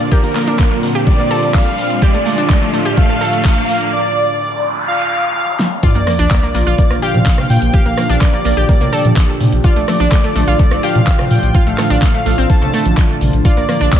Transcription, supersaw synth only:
Already playing: D5
0.12 A#4
1.07 D5
1.55 F5
2.02 D5
2.98 F5
3.45 F5
3.93 D5
4.88 F5
5.35 F5
5.83 D5
6.78 D5
7.02 F5
7.50 G5
7.74 F5
8.21 D5
8.69 D5
9.64 D5
10.60 D5
10.83 F5
11.31 G5
11.55 F5
12.02 F5
12.50 A5
13.45 D5

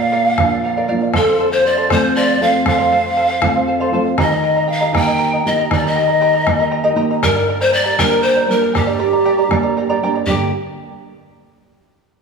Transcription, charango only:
0.00 D5 F5
0.12 A#4 D5 F5
0.25 D5 F5
0.39 A#4 D5 F5
0.52 D5 F5
0.64 A#4 D5 F5
0.77 A#4 D5 F5
0.88 A#4 D5 F5
1.01 D5 F5
1.14 A4 C5 F5
1.27 C5 F5
1.39 A4 C5 F5
1.52 C5 F5
1.64 A4 C5 F5
1.77 A4 C5 F5
1.89 A4 C5 F5
2.03 C5 F5
2.16 A4 C5 F5
2.29 C5 F5
2.41 A4 C5 F5
2.53 C5 F5
2.67 A4 C5 F5
2.78 A4 C5 F5
2.92 A4 C5 F5
3.05 C5 F5
3.17 A4 C5 F5
3.29 C5 F5
3.41 A4 C5 F5
3.54 C5 F5
3.67 A4 C5 F5
3.80 A4 C5 F5
3.93 A4 C5 F5
4.05 C5 F5
4.18 G4 A#4 D#5 G5 A#5
4.30 A#4 D#5 A#5
4.43 A#4 D#5 G5 A#5
4.56 A#4 D#5 A#5
4.68 A#4 D#5 G5 A#5
4.81 G4 A#4 D#5 G5 A#5
4.93 G4 A#4 D#5 G5 A#5
5.06 A#4 D#5 A#5
5.19 G4 A#4 D#5 G5 A#5
5.33 A#4 D#5 A#5
5.46 A#4 D#5 G5 A#5
5.59 A#4 D#5 A#5
5.70 A#4 D#5 G5 A#5
5.83 G4 A#4 D#5 G5 A#5
5.96 G4 A#4 D#5 G5 A#5
6.08 A#4 D#5 A#5
6.21 G4 A#4 D#5 G5 A#5
6.34 A#4 D#5 A#5
6.46 A#4 D#5 G5 A#5
6.60 A#4 D#5 A#5
6.71 A#4 D#5 G5 A#5
6.84 G4 A#4 D#5 G5 A#5
6.96 G4 A#4 D#5 G5 A#5
7.11 A#4 D#5 A#5
7.23 G4 A#4 D5 G5 A#5
7.35 A#4 D5 A#5
7.48 A#4 D5 G5 A#5
7.60 A#4 D5 A#5
7.72 A#4 D5 G5 A#5
7.84 G4 A#4 D5 G5 A#5
7.98 G4 A#4 D5 G5 A#5
8.10 A#4 D5 A#5
8.24 G4 A#4 D5 G5 A#5
8.35 A#4 D5 A#5
8.48 A#4 D5 G5 A#5
8.62 A#4 D5 A#5
8.73 A#4 D5 G5 A#5
8.87 G4 A#4 D5 G5 A#5
8.99 G4 A#4 D5 G5 A#5
9.13 A#4 D5 A#5
9.25 G4 A#4 D5 G5 A#5
9.38 A#4 D5 A#5
9.52 A#4 D5 G5 A#5
9.63 A#4 D5 A#5
9.77 A#4 D5 G5 A#5
9.89 G4 A#4 D5 G5 A#5
10.03 G4 A#4 D5 G5 A#5
10.15 A#4 D5 A#5
10.27 G4 A#4 D5 G5 A#5

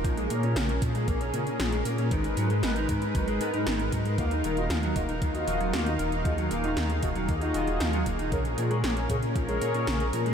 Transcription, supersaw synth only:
Already playing: A#4
0.05 C#4 G#4
2.12 G#3 D#4 A#4 B4
4.18 D#3 F5
6.25 G#4
8.32 C#4 A#4

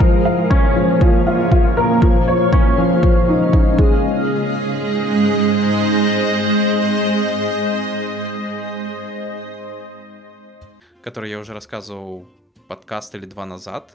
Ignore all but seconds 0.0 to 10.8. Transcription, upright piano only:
0.00 F3
0.25 F5
0.50 C#4
0.76 F3
1.01 F3
1.27 F4
1.52 F4
1.77 A#4
2.02 F3
2.28 C#5
2.53 C#4
2.78 F3
3.03 F3
3.28 D#4
3.53 D#4
3.78 G#3

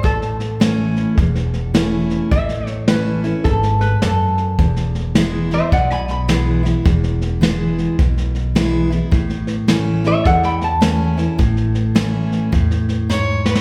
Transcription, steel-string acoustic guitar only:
0.03 A2
0.60 E3 A3 C#4 E4
1.19 E2
1.74 E3 A3 C#4 E4
2.32 A2
2.88 E3 A3 C#4 E4
3.24 C#4 E4
3.46 G#2
4.02 F#2
4.59 E2
5.15 E3 G#3 B3 E4
5.51 B3 E4
5.72 B2
6.28 E3 G#3 B3 E4
6.63 B3 E4
6.85 E2
7.41 E3 G#3 B3 E4
7.99 B2
8.55 E3 G#3 B3 E4
8.90 B3 E4
9.11 A2
9.68 E3 A3 C#4 E4
10.04 C#4 E4
10.26 E2
10.81 E3 A3 C#4 E4
11.17 C#4 E4
11.38 A2
11.95 E3 A3 C#4 E4
12.52 A2
13.09 G#2

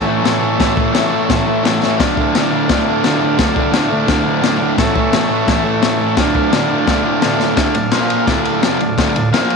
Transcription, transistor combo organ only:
Already playing: A4 C#5 E5
1.66 C#5
1.98 A4 D5 F5
4.78 A4 C#5 E5
6.18 A4 D5 F5
7.55 A4 D5 F5
7.92 F4 A#4 F5
8.25 F4 A4 D5
9.32 F4 A#4 F5

